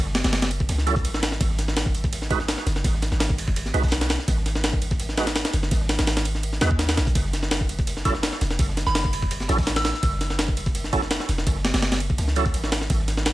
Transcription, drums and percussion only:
0.06 snare
0.15 snare, closed hi-hat, ride
0.24 snare, ride
0.33 snare, closed hi-hat, ride
0.42 snare, ride
0.51 closed hi-hat, ride
0.60 kick
0.69 snare, closed hi-hat, ride
0.78 snare
0.87 closed hi-hat, ride
0.96 kick, closed hi-hat
1.05 closed hi-hat, ride
1.14 snare
1.23 snare, closed hi-hat, ride
1.32 snare
1.40 kick, closed hi-hat, ride
1.50 snare
1.58 snare, closed hi-hat, ride
1.68 snare
1.77 snare, closed hi-hat, ride
1.86 kick
1.95 closed hi-hat, ride
2.04 kick, closed hi-hat
2.13 closed hi-hat, ride
2.22 snare
2.30 kick, snare, closed hi-hat, ride
2.40 snare
2.48 snare, closed hi-hat, ride
2.58 snare
2.67 snare, closed hi-hat, ride
2.76 snare
2.84 kick, closed hi-hat, ride
2.94 snare
3.02 snare, closed hi-hat, ride
3.12 snare
3.20 snare, closed hi-hat, ride
3.30 kick
3.38 closed hi-hat, ride
3.48 kick
3.56 closed hi-hat, ride
3.66 snare, closed hi-hat
3.74 snare, closed hi-hat, ride
3.83 kick, snare, closed hi-hat
3.88 snare, closed hi-hat
3.91 snare, closed hi-hat, ride
4.01 snare, ride
4.10 snare, closed hi-hat, ride
4.19 snare
4.28 kick, closed hi-hat, ride
4.37 snare
4.46 snare, closed hi-hat, ride
4.55 snare
4.64 snare, closed hi-hat, ride
4.73 kick
4.82 closed hi-hat, ride
4.91 kick, closed hi-hat
5.00 closed hi-hat, ride
5.09 snare
5.17 snare, closed hi-hat, ride
5.27 snare, ride
5.35 snare, closed hi-hat, ride
5.45 snare, ride
5.53 snare, closed hi-hat, ride
5.63 snare
5.71 kick, closed hi-hat, ride
5.81 snare
5.89 snare, closed hi-hat, ride
5.99 snare, ride
6.07 snare, closed hi-hat, ride
6.17 snare, ride
6.25 closed hi-hat, ride
6.35 snare
6.43 ride
6.53 snare
6.61 snare, closed hi-hat, ride
6.71 kick, snare
6.79 snare, closed hi-hat, ride
6.89 snare, closed hi-hat, ride
6.96 snare, ride
7.07 kick, closed hi-hat
7.15 kick, closed hi-hat, ride
7.25 snare
7.33 snare, closed hi-hat, ride
7.43 snare
7.51 snare, closed hi-hat, ride
7.61 kick
7.69 closed hi-hat, ride
7.79 kick, closed hi-hat
7.87 closed hi-hat, ride
7.96 snare
8.05 kick, snare, closed hi-hat, ride
8.15 snare
8.23 snare, closed hi-hat, ride
8.33 snare
8.41 snare, closed hi-hat, ride
8.51 snare
8.59 kick, closed hi-hat, ride
8.69 snare
8.77 snare, closed hi-hat, ride
8.87 snare
8.95 snare, closed hi-hat, ride
9.04 kick
9.13 closed hi-hat, ride
9.22 kick
9.31 closed hi-hat, ride
9.40 snare, closed hi-hat
9.49 snare, closed hi-hat, ride
9.58 kick, snare, closed hi-hat
9.63 snare, closed hi-hat
9.67 snare, closed hi-hat, ride
9.76 snare, ride
9.85 snare, closed hi-hat, ride
9.94 snare
10.03 kick, closed hi-hat, ride
10.13 snare
10.21 snare, closed hi-hat, ride
10.30 snare
10.38 snare, closed hi-hat, ride
10.48 kick
10.57 closed hi-hat, ride
10.66 kick, closed hi-hat
10.75 closed hi-hat, ride
10.84 snare
10.93 kick, closed hi-hat, ride
11.02 snare
11.11 snare, closed hi-hat, ride
11.20 snare
11.29 snare, closed hi-hat, ride
11.38 snare
11.47 kick, closed hi-hat, ride
11.56 snare
11.65 snare, closed hi-hat, ride
11.74 snare, ride
11.82 snare, closed hi-hat, ride
11.92 snare, ride
12.00 closed hi-hat, ride
12.10 kick
12.18 snare, closed hi-hat, ride
12.28 snare
12.35 closed hi-hat, ride
12.46 kick, closed hi-hat
12.54 closed hi-hat, ride
12.64 snare
12.72 snare, closed hi-hat, ride
12.81 snare
12.90 kick, closed hi-hat, ride
12.99 snare
13.08 snare, closed hi-hat, ride
13.17 snare
13.25 snare, closed hi-hat, ride

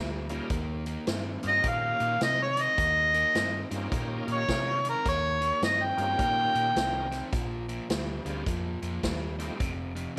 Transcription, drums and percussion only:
0.29 closed hi-hat
0.50 kick, closed hi-hat
0.86 closed hi-hat
1.07 snare, closed hi-hat
1.43 closed hi-hat
1.64 kick, closed hi-hat
2.00 closed hi-hat
2.21 snare, closed hi-hat
2.57 closed hi-hat
2.78 kick, closed hi-hat
3.14 closed hi-hat
3.35 snare, closed hi-hat
3.71 closed hi-hat
3.92 kick, closed hi-hat
4.28 closed hi-hat
4.49 kick, snare, closed hi-hat
4.85 closed hi-hat
5.06 kick, closed hi-hat
5.42 closed hi-hat
5.62 snare, closed hi-hat
5.98 closed hi-hat
6.19 kick, closed hi-hat
6.55 closed hi-hat
6.76 snare, closed hi-hat
7.12 snare, closed hi-hat
7.33 kick, closed hi-hat
7.69 closed hi-hat
7.90 snare, closed hi-hat
8.26 closed hi-hat
8.46 kick, closed hi-hat
8.82 closed hi-hat
9.03 kick, snare, closed hi-hat
9.40 closed hi-hat
9.60 kick, closed hi-hat
9.96 closed hi-hat

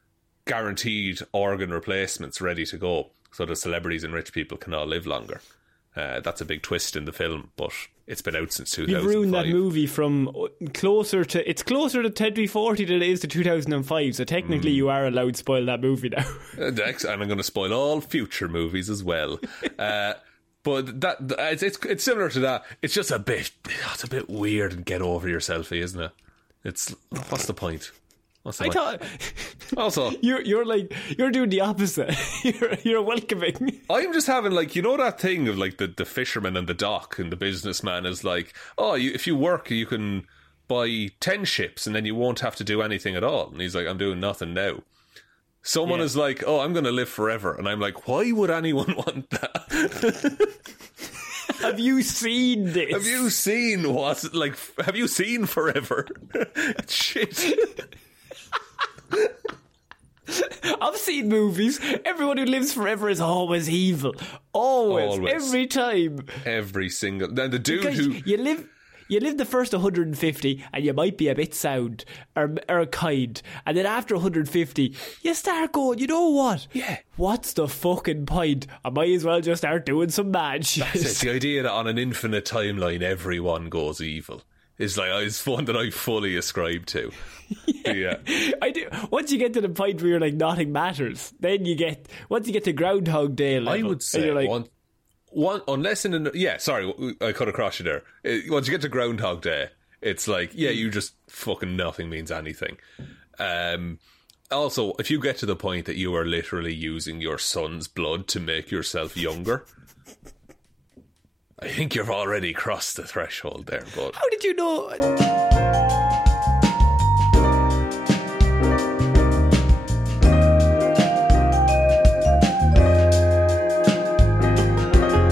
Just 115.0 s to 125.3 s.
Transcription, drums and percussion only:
115.02 closed hi-hat
115.17 snare, closed hi-hat
115.38 closed hi-hat
115.51 kick, closed hi-hat
115.74 closed hi-hat
115.89 closed hi-hat
116.10 snare, closed hi-hat
116.26 kick, closed hi-hat
116.42 closed hi-hat
116.62 snare, closed hi-hat
116.80 kick, closed hi-hat
116.99 closed hi-hat
117.17 snare, closed hi-hat
117.34 kick, closed hi-hat
117.52 closed hi-hat
117.70 closed hi-hat
117.91 closed hi-hat
118.06 snare, closed hi-hat
118.27 closed hi-hat
118.41 kick, closed hi-hat
118.63 closed hi-hat
118.78 closed hi-hat
118.99 snare, closed hi-hat
119.15 kick, closed hi-hat
119.32 closed hi-hat
119.51 snare, closed hi-hat
119.69 kick, closed hi-hat
119.88 closed hi-hat
120.06 snare, closed hi-hat
120.23 kick, closed hi-hat
120.41 closed hi-hat
120.60 closed hi-hat
120.80 closed hi-hat
120.95 snare, closed hi-hat
121.16 closed hi-hat
121.30 kick, closed hi-hat
121.52 closed hi-hat
121.68 closed hi-hat
121.89 snare, closed hi-hat
122.05 kick, closed hi-hat
122.21 closed hi-hat
122.41 snare, closed hi-hat
122.59 closed hi-hat
122.76 kick, open hi-hat
122.95 snare, closed hi-hat
123.12 closed hi-hat
123.31 closed hi-hat
123.49 closed hi-hat
123.70 closed hi-hat
123.84 snare, closed hi-hat
124.05 closed hi-hat
124.19 kick, closed hi-hat
124.42 closed hi-hat
124.56 closed hi-hat
124.77 snare, closed hi-hat
124.94 kick, closed hi-hat
125.09 closed hi-hat

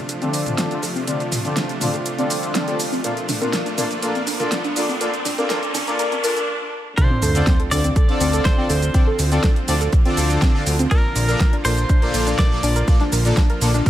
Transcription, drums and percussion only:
0.09 closed hi-hat, shaker
0.22 closed hi-hat, high conga, shaker
0.34 open hi-hat, shaker
0.46 closed hi-hat, mid tom, shaker
0.58 snare, closed hi-hat, high conga, shaker
0.71 closed hi-hat, shaker
0.83 open hi-hat, shaker
0.96 high conga, shaker
1.07 closed hi-hat, shaker
1.20 closed hi-hat, shaker
1.32 mid tom, open hi-hat, shaker
1.45 closed hi-hat, high conga, shaker
1.56 snare, closed hi-hat, shaker
1.69 closed hi-hat, shaker
1.81 mid tom, open hi-hat, shaker
1.94 closed hi-hat, shaker
2.06 closed hi-hat, shaker
2.19 closed hi-hat, high conga, shaker
2.30 open hi-hat, shaker
2.43 closed hi-hat, shaker
2.55 snare, closed hi-hat, high conga, shaker
2.68 closed hi-hat, shaker
2.80 open hi-hat, shaker
2.92 high conga, shaker
3.04 closed hi-hat, shaker
3.17 closed hi-hat, shaker
3.29 mid tom, open hi-hat, shaker
3.41 closed hi-hat, high conga, shaker
3.53 snare, closed hi-hat, shaker
3.66 closed hi-hat, shaker
3.78 mid tom, open hi-hat, high conga, shaker
3.91 closed hi-hat, shaker
4.02 closed hi-hat, shaker
4.15 closed hi-hat, high conga, shaker
4.27 open hi-hat, shaker
4.40 closed hi-hat, mid tom, shaker
4.52 snare, closed hi-hat, high conga, shaker
4.64 closed hi-hat, shaker
4.76 open hi-hat, shaker
4.89 high conga, shaker
5.01 closed hi-hat, shaker
5.14 closed hi-hat, shaker
5.25 mid tom, open hi-hat, shaker
5.38 closed hi-hat, high conga, shaker
5.50 snare, closed hi-hat, shaker
5.63 closed hi-hat, shaker
5.75 mid tom, open hi-hat, high conga, shaker
5.87 closed hi-hat, shaker
5.99 closed hi-hat, shaker
6.12 closed hi-hat, high conga, shaker
6.24 open hi-hat, shaker
6.37 closed hi-hat, shaker
6.98 kick, closed hi-hat, shaker
7.22 open hi-hat, shaker
7.35 closed hi-hat, shaker
7.47 kick, snare, closed hi-hat, shaker
7.60 closed hi-hat
7.71 open hi-hat, shaker
7.84 closed hi-hat, shaker
7.96 kick, closed hi-hat, shaker
8.09 closed hi-hat
8.21 open hi-hat, shaker
8.33 closed hi-hat, shaker
8.45 kick, snare, closed hi-hat, shaker
8.70 open hi-hat, shaker
8.82 closed hi-hat, shaker
8.94 kick, closed hi-hat, shaker
9.19 open hi-hat, shaker
9.32 closed hi-hat, shaker
9.43 kick, snare, closed hi-hat, shaker
9.56 closed hi-hat
9.68 open hi-hat, shaker
9.81 closed hi-hat, shaker
9.93 kick, closed hi-hat, shaker
10.05 closed hi-hat
10.17 open hi-hat, shaker
10.30 closed hi-hat, shaker
10.42 kick, snare, closed hi-hat, shaker
10.67 open hi-hat, shaker
10.79 closed hi-hat, shaker
10.91 kick, closed hi-hat, shaker
11.16 open hi-hat, shaker
11.28 closed hi-hat, shaker
11.40 kick, snare, closed hi-hat, shaker
11.53 closed hi-hat
11.65 open hi-hat, shaker
11.78 closed hi-hat, shaker
11.89 kick, closed hi-hat, shaker
12.02 closed hi-hat
12.14 open hi-hat, shaker
12.27 closed hi-hat, shaker
12.38 kick, snare, closed hi-hat, shaker
12.63 open hi-hat, shaker
12.76 closed hi-hat, shaker
12.88 kick, closed hi-hat, shaker
13.00 snare, closed hi-hat
13.12 open hi-hat, shaker
13.25 closed hi-hat, shaker
13.37 kick, snare, closed hi-hat, shaker
13.50 closed hi-hat
13.61 open hi-hat, shaker
13.74 closed hi-hat, shaker
13.86 kick, closed hi-hat

